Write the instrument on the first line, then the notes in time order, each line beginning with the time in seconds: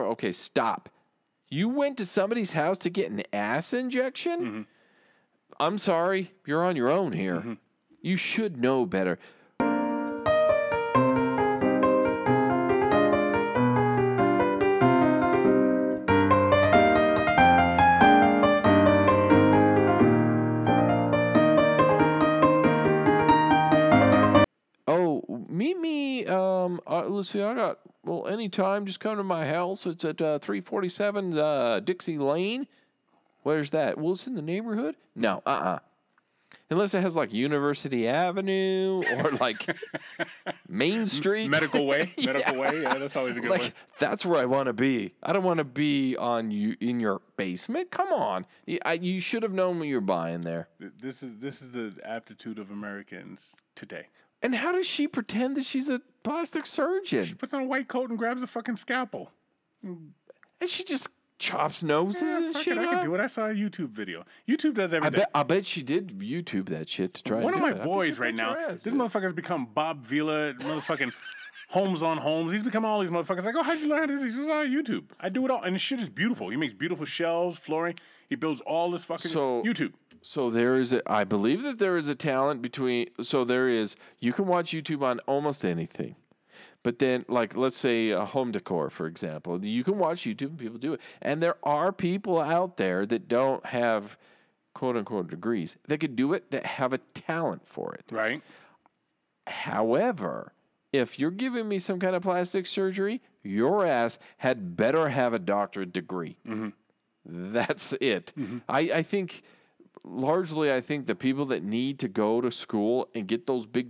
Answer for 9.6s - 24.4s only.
grand piano
Already playing: D4 A#4
9.60 A#3
10.26 D#5
10.49 D5
10.72 A#4
10.95 C3 C5
11.16 A#4
11.38 G#4
11.61 G3 C4 D#4 G4
11.83 C5
12.05 A#4
12.26 C3 G#4
12.50 F4
12.69 G4
12.81 G#4
12.91 G#3 D4 F4 D#5
13.12 D5
13.33 A#4
13.55 B2 B4
13.76 G#4
13.97 G4
14.18 G3 D4 F4
14.40 B4
14.61 G4
14.81 C3 F4
15.02 D#4
15.22 F4
15.33 G4
15.44 G3 C4 D#4
16.08 G2 A#4
16.31 C5
16.52 D5
16.63 D#5
16.73 G3 A#3 D#4 F5
16.95 D#5
17.16 D#5
17.27 F5
17.38 F2 G5
17.58 F5
17.79 G#5
18.01 G#3 A#3 D4 G5
18.22 F5
18.43 D5
18.64 G2 G3 A#3 D#4 D#5
18.86 D5
19.08 C5
19.30 G#2 D#3 C4 D#4 A#4
19.53 G#4
19.76 G4
19.87 F4
19.99 A#2 D#3 A#3 D#4 G4
20.67 A#2 F3 A#3 D4 G5
20.78 D#5
20.89 F5
21.13 D5
21.35 D#3 A#3 D#4 D#5
21.57 D#3 D5
21.79 D#3 C5
21.89 G#4
21.99 D#3 A#4
22.21 D#3 D#5
22.42 D#3 C5
22.64 D#3 A#3 D#4 A#4
22.85 D#3 G4
23.06 D#3 G#4
23.19 A#4
23.29 D#3 A#5
23.51 D#3 G5
23.72 D#3 D#5
23.91 G#2 C4 D#4 F5
24.01 D5
24.12 G#2 D#5
24.23 C5
24.35 G#2 D5